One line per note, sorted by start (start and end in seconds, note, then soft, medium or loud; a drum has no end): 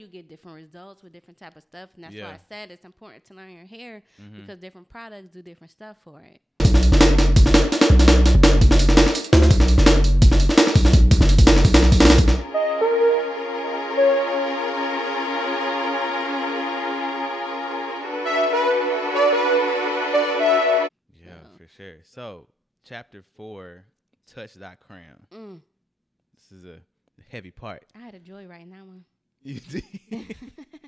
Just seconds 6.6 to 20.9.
6.65 6.91 B1 loud
6.65 kick loud
6.65 open hi-hat medium
6.74 snare soft
6.83 open hi-hat medium
6.92 7.62 F#1 medium
6.92 snare soft
7.01 snare loud
7.01 open hi-hat medium
7.18 snare soft
7.18 open hi-hat medium
7.36 kick loud
7.36 open hi-hat medium
7.46 snare soft
7.54 snare loud
7.54 open hi-hat medium
7.72 snare soft
7.72 open hi-hat medium
7.81 snare medium
7.81 open hi-hat medium
7.90 8.34 B1 medium
7.99 snare soft
7.99 open hi-hat medium
8.08 snare loud
8.08 open hi-hat medium
8.26 snare soft
8.26 open hi-hat medium
8.35 9.05 F#1 medium
8.43 snare loud
8.43 open hi-hat medium
8.61 kick loud
8.61 open hi-hat medium
8.71 snare medium
8.79 open hi-hat medium
8.89 snare soft
8.97 snare loud
8.97 open hi-hat medium
9.07 snare medium
9.15 open hi-hat medium
9.24 closed hi-hat soft
9.33 9.49 D2 medium
9.33 snare loud
9.33 open hi-hat medium
9.42 snare medium
9.51 9.76 B1 loud
9.51 kick loud
9.51 open hi-hat medium
9.60 snare soft
9.68 open hi-hat medium
9.78 10.48 F#1 medium
9.78 snare soft
9.86 snare loud
9.86 open hi-hat medium
10.04 open hi-hat medium
10.22 kick loud
10.22 open hi-hat medium
10.32 snare soft
10.40 open hi-hat medium
10.49 snare soft
10.58 snare loud
10.58 open hi-hat medium
10.67 snare soft
10.76 11.19 B1 medium
10.76 kick medium
10.76 open hi-hat medium
10.85 snare soft
10.93 kick loud
10.93 open hi-hat medium
11.11 kick loud
11.11 open hi-hat medium
11.21 11.64 F#1 medium
11.21 snare soft
11.29 open hi-hat medium
11.39 kick medium
11.39 open hi-hat medium
11.47 snare loud
11.47 open hi-hat medium
11.56 snare soft
11.65 12.35 B1 medium
11.65 kick medium
11.65 open hi-hat medium
11.74 snare loud
11.74 open hi-hat medium
11.83 snare soft
11.92 kick medium
11.92 open hi-hat medium
12.00 snare medium
12.00 open hi-hat medium
12.05 snare medium
12.05 open hi-hat medium
12.10 snare loud
12.10 open hi-hat medium
12.18 kick medium
12.18 open hi-hat medium
12.28 snare soft
12.37 18.04 C#4 medium
12.37 18.04 F4 medium
12.37 18.04 G#4 medium
12.37 18.04 A#4 medium
12.54 12.76 D#5 medium
12.81 12.97 A#4 medium
12.99 13.20 A#4 medium
13.97 14.33 C#5 medium
18.08 20.89 D4 medium
18.08 20.89 F#4 medium
18.08 20.89 A4 medium
18.08 20.89 B4 medium
18.25 18.47 E5 medium
18.53 18.69 B4 medium
19.15 19.31 D5 medium
19.33 19.54 B4 medium
20.14 20.19 D5 medium
20.22 20.28 D5 medium
20.40 20.67 E5 medium